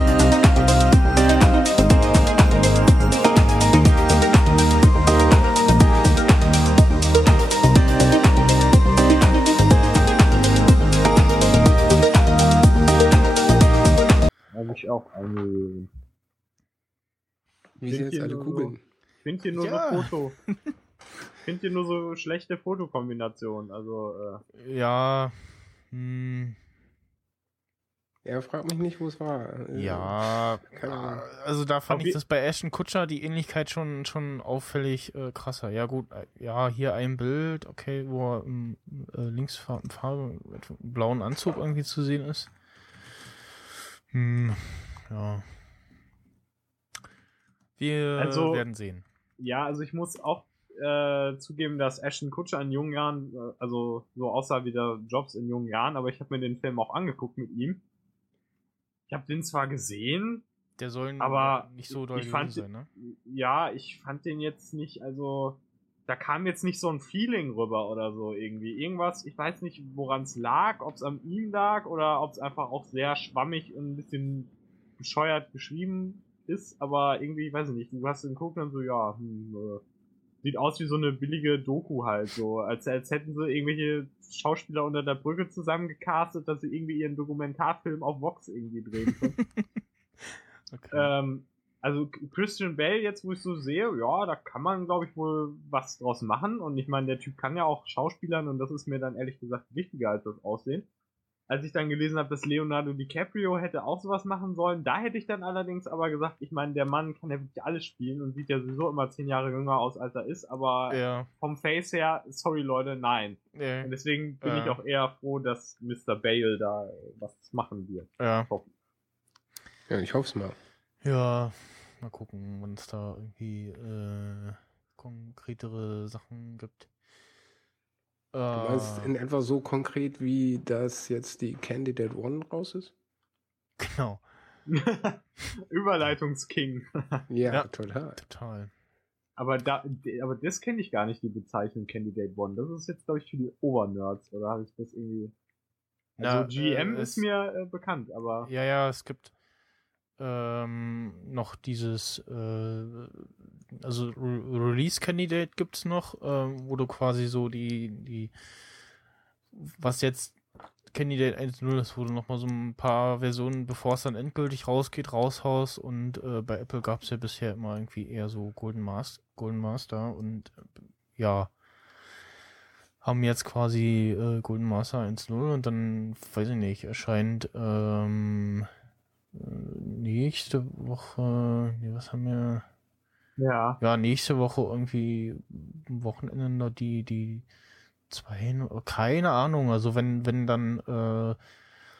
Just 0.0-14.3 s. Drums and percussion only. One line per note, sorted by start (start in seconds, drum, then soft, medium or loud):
0.07 closed hi-hat soft
0.19 snare medium
0.19 open hi-hat loud
0.19 shaker medium
0.32 snare soft
0.32 closed hi-hat medium
0.32 shaker soft
0.44 kick loud
0.44 snare loud
0.44 clap loud
0.44 closed hi-hat medium
0.44 shaker medium
0.44 shaker soft
0.56 closed hi-hat soft
0.68 open hi-hat loud
0.68 shaker medium
0.80 snare soft
0.80 closed hi-hat medium
0.80 shaker soft
0.93 kick loud
0.93 closed hi-hat medium
0.93 shaker soft
0.93 shaker medium
1.17 snare medium
1.17 open hi-hat loud
1.17 shaker medium
1.29 closed hi-hat medium
1.29 shaker soft
1.41 kick loud
1.41 snare loud
1.41 clap loud
1.41 closed hi-hat medium
1.41 shaker soft
1.41 shaker loud
1.66 open hi-hat loud
1.66 shaker medium
1.78 closed hi-hat soft
1.78 closed hi-hat medium
1.78 shaker soft
1.90 kick loud
1.90 closed hi-hat medium
1.90 shaker medium
1.90 shaker soft
2.02 snare soft
2.02 closed hi-hat soft
2.02 shaker soft
2.14 kick medium
2.14 clap soft
2.14 open hi-hat loud
2.14 shaker medium
2.27 closed hi-hat medium
2.27 shaker soft
2.39 kick loud
2.39 snare loud
2.39 clap loud
2.39 closed hi-hat medium
2.39 shaker medium
2.39 shaker soft
2.51 snare soft
2.51 closed hi-hat soft
2.63 open hi-hat loud
2.63 shaker medium
2.76 closed hi-hat medium
2.76 shaker soft
2.88 kick loud
2.88 closed hi-hat medium
2.88 shaker medium
2.88 shaker soft
3.00 shaker soft
3.12 open hi-hat loud
3.12 shaker medium
3.24 closed hi-hat medium
3.24 shaker soft
3.36 kick loud
3.36 snare loud
3.36 clap loud
3.36 closed hi-hat medium
3.36 shaker soft
3.36 shaker medium
3.49 closed hi-hat soft
3.49 shaker soft
3.61 open hi-hat loud
3.61 shaker medium
3.73 snare soft
3.73 closed hi-hat medium
3.73 shaker soft
3.85 kick loud
3.85 closed hi-hat medium
3.85 ride medium
3.85 shaker soft
3.85 shaker medium
3.97 closed hi-hat soft
4.09 snare medium
4.09 open hi-hat loud
4.09 ride medium
4.09 shaker medium
4.22 snare medium
4.22 closed hi-hat medium
4.22 shaker soft
4.34 kick loud
4.34 snare loud
4.34 clap loud
4.34 closed hi-hat medium
4.34 ride medium
4.34 shaker soft
4.34 shaker medium
4.46 closed hi-hat soft
4.58 open hi-hat loud
4.58 ride medium
4.58 shaker medium
4.71 snare soft
4.71 closed hi-hat medium
4.71 shaker soft
4.83 kick loud
4.83 closed hi-hat medium
4.83 ride medium
4.83 shaker medium
4.83 shaker soft
5.07 snare medium
5.07 open hi-hat loud
5.07 ride medium
5.07 shaker medium
5.20 closed hi-hat medium
5.20 shaker soft
5.31 kick loud
5.31 snare loud
5.31 clap loud
5.31 closed hi-hat medium
5.31 ride medium
5.31 shaker soft
5.31 shaker medium
5.56 open hi-hat loud
5.56 ride medium
5.56 shaker medium
5.68 closed hi-hat medium
5.68 closed hi-hat soft
5.68 shaker soft
5.80 kick loud
5.80 closed hi-hat medium
5.80 ride medium
5.80 shaker medium
5.80 shaker soft
5.93 snare soft
6.05 kick medium
6.05 open hi-hat loud
6.05 ride medium
6.05 shaker medium
6.17 closed hi-hat medium
6.17 shaker soft
6.29 kick loud
6.29 snare loud
6.29 clap loud
6.29 closed hi-hat medium
6.29 ride medium
6.29 shaker soft
6.29 shaker medium
6.41 snare soft
6.41 closed hi-hat soft
6.53 open hi-hat loud
6.53 ride medium
6.53 shaker medium
6.66 closed hi-hat medium
6.66 shaker soft
6.78 kick loud
6.78 closed hi-hat medium
6.78 ride medium
6.78 shaker soft
6.78 shaker loud
7.02 open hi-hat loud
7.02 ride medium
7.02 shaker medium
7.15 closed hi-hat medium
7.15 shaker soft
7.27 kick loud
7.27 snare loud
7.27 clap loud
7.27 closed hi-hat medium
7.27 ride medium
7.27 shaker soft
7.27 shaker medium
7.39 closed hi-hat soft
7.51 open hi-hat loud
7.51 ride medium
7.51 shaker medium
7.63 closed hi-hat medium
7.63 closed hi-hat soft
7.63 shaker soft
7.75 kick loud
7.75 closed hi-hat medium
7.75 ride medium
7.75 shaker medium
7.75 shaker soft
7.88 closed hi-hat soft
8.00 snare soft
8.00 open hi-hat loud
8.00 ride medium
8.00 shaker medium
8.12 snare medium
8.12 closed hi-hat medium
8.12 shaker soft
8.24 kick loud
8.24 snare loud
8.24 clap loud
8.24 closed hi-hat medium
8.24 ride medium
8.24 shaker medium
8.24 shaker soft
8.37 closed hi-hat soft
8.49 open hi-hat loud
8.49 ride medium
8.49 shaker medium
8.61 snare medium
8.61 closed hi-hat medium
8.61 shaker soft
8.73 kick loud
8.73 closed hi-hat medium
8.73 ride medium
8.73 shaker soft
8.73 shaker loud
8.97 snare medium
8.97 open hi-hat loud
8.97 ride medium
8.97 shaker medium
9.10 closed hi-hat medium
9.10 shaker soft
9.22 kick loud
9.22 snare loud
9.22 clap loud
9.22 closed hi-hat medium
9.22 ride medium
9.22 shaker medium
9.22 shaker soft
9.46 open hi-hat loud
9.46 ride medium
9.46 shaker medium
9.59 closed hi-hat medium
9.59 closed hi-hat soft
9.59 shaker soft
9.70 kick loud
9.70 closed hi-hat medium
9.70 ride medium
9.70 shaker medium
9.70 shaker soft
9.83 snare soft
9.83 shaker soft
9.94 kick medium
9.94 clap soft
9.94 open hi-hat loud
9.94 ride medium
9.94 shaker medium
10.07 closed hi-hat medium
10.07 shaker soft
10.19 kick loud
10.19 snare loud
10.19 clap loud
10.19 closed hi-hat medium
10.19 ride medium
10.19 shaker medium
10.19 shaker soft
10.31 snare soft
10.31 closed hi-hat soft
10.43 open hi-hat loud
10.43 ride medium
10.43 shaker medium
10.56 closed hi-hat medium
10.56 shaker soft
10.68 kick loud
10.68 closed hi-hat medium
10.68 ride medium
10.68 shaker medium
10.68 shaker soft
10.92 open hi-hat loud
10.92 ride medium
10.92 shaker medium
11.05 closed hi-hat medium
11.05 shaker soft
11.16 kick loud
11.16 snare loud
11.16 clap loud
11.16 closed hi-hat medium
11.16 ride medium
11.16 shaker medium
11.16 shaker soft
11.29 closed hi-hat soft
11.41 open hi-hat loud
11.41 ride medium
11.41 shaker medium
11.54 snare soft
11.54 closed hi-hat medium
11.54 shaker soft
11.66 kick loud
11.66 closed hi-hat medium
11.66 ride medium
11.66 shaker soft
11.66 shaker medium
11.78 closed hi-hat soft
11.90 snare soft
11.90 open hi-hat loud
11.90 ride medium
11.90 shaker medium
12.03 snare medium
12.03 closed hi-hat soft
12.03 shaker soft
12.15 kick loud
12.15 snare loud
12.15 clap loud
12.15 closed hi-hat medium
12.15 ride medium
12.15 shaker soft
12.15 shaker medium
12.27 closed hi-hat soft
12.38 open hi-hat loud
12.38 ride medium
12.38 shaker medium
12.51 snare soft
12.51 closed hi-hat medium
12.51 shaker soft
12.63 kick loud
12.63 closed hi-hat medium
12.63 ride medium
12.63 shaker soft
12.63 shaker medium
12.88 snare medium
12.88 open hi-hat loud
12.88 ride medium
12.88 shaker medium
13.00 closed hi-hat medium
13.00 shaker soft
13.12 kick loud
13.12 snare loud
13.12 clap loud
13.12 closed hi-hat medium
13.12 ride medium
13.12 shaker loud
13.12 shaker soft
13.36 open hi-hat loud
13.36 ride medium
13.36 shaker medium
13.49 closed hi-hat soft
13.49 closed hi-hat medium
13.49 shaker soft
13.61 kick loud
13.61 closed hi-hat medium
13.61 ride medium
13.61 shaker soft
13.61 shaker medium
13.73 snare soft
13.85 kick medium
13.85 open hi-hat loud
13.85 ride medium
13.85 shaker medium
13.98 closed hi-hat medium
13.98 shaker soft
14.09 kick loud
14.09 snare loud
14.09 clap loud
14.09 closed hi-hat medium
14.09 ride medium
14.09 shaker medium
14.09 shaker soft
14.22 snare soft
14.22 closed hi-hat soft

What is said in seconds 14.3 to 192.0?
Habe ich auch eingegeben. wie Sind jetzt alle nur so- googeln. Ich finde hier nur Ja. so Foto. Ich finde hier nur so schlechte Fotokombinationen. Also, äh, Ja, hm, Er fragt mich nicht, wo es war. Äh, ja, also da fand ich das bei Ashton Kutscher die Ähnlichkeit schon schon auffällig äh, krasser. Ja gut, äh, ja hier ein Bild, okay, wo er im äh, linksfarben Farbe mit einem blauen Anzug irgendwie zu sehen ist. Hm, ja. Wir Also- werden sehen. ja, also ich muss auch äh, zugeben, dass Ashton Kutscher in jungen Jahren, äh, also so aussah wie der Jobs in jungen Jahren, aber ich habe mir den Film auch angeguckt mit ihm. Ich habe den zwar gesehen, Der soll aber nicht so doll ich gewesen fand- sein, ne? ja, ich fand den jetzt nicht, also da kam jetzt nicht so ein Feeling rüber oder so irgendwie. Irgendwas, ich weiß nicht, woran es lag, ob es an ihm lag oder ob es einfach auch sehr schwammig und ein bisschen bescheuert geschrieben ist, aber irgendwie, weiß ich nicht, du hast den geguckt und so, ja, hm, äh, sieht aus wie so eine billige Doku halt, so, als, als hätten sie irgendwelche Schauspieler unter der Brücke zusammengecastet, dass sie irgendwie ihren Dokumentarfilm auf Vox irgendwie drehen können. Okay. Ähm, also Christian Bale jetzt, wo ich so sehe, ja, da kann man, glaube ich, wohl was draus machen. Und ich meine, der Typ kann ja auch Schauspielern und das ist mir dann ehrlich gesagt wichtiger als das Aussehen. Als ich dann gelesen habe, dass Leonardo DiCaprio hätte auch sowas machen sollen, da hätte ich dann allerdings aber gesagt, ich meine, der Mann kann ja wirklich alles spielen und sieht ja sowieso immer zehn Jahre jünger aus, als er ist, aber ja, vom Face her, sorry Leute, nein. ja, Und deswegen bin Ja. ich auch eher froh, dass Mr. Bale da was machen wird. ja. Ja, ich hoffe es mal. Ja, mal gucken, wenn es da irgendwie äh, konkretere Sachen gibt. Äh, Du meinst in etwa so konkret, wie das jetzt die Candidate One raus ist? genau, Überleitungsking. Ja, Ja. total. total. Aber da, aber das kenne ich gar nicht, die Bezeichnung Candidate One. Das ist jetzt, glaube ich, für die Obernerds, oder habe ich das irgendwie. Also Na, GM äh, ist mir äh, bekannt, aber Ja, ja, es gibt ähm, noch dieses, äh, also Re Release Candidate gibt's noch, ähm, wo du quasi so die, die, was jetzt Candidate 1.0 ist, wo du noch mal so ein paar Versionen, bevor es dann endgültig rausgeht, raushaust und äh, bei Apple gab's ja bisher immer irgendwie eher so Golden Master, Golden Master und äh, ja, haben jetzt quasi äh, Golden Master 1.0 und dann, weiß ich nicht, erscheint ähm, äh, nächste Woche, nee, was haben wir? ja. Ja, nächste Woche irgendwie am Wochenende noch die, die zwei, keine Ahnung, also wenn, wenn dann äh,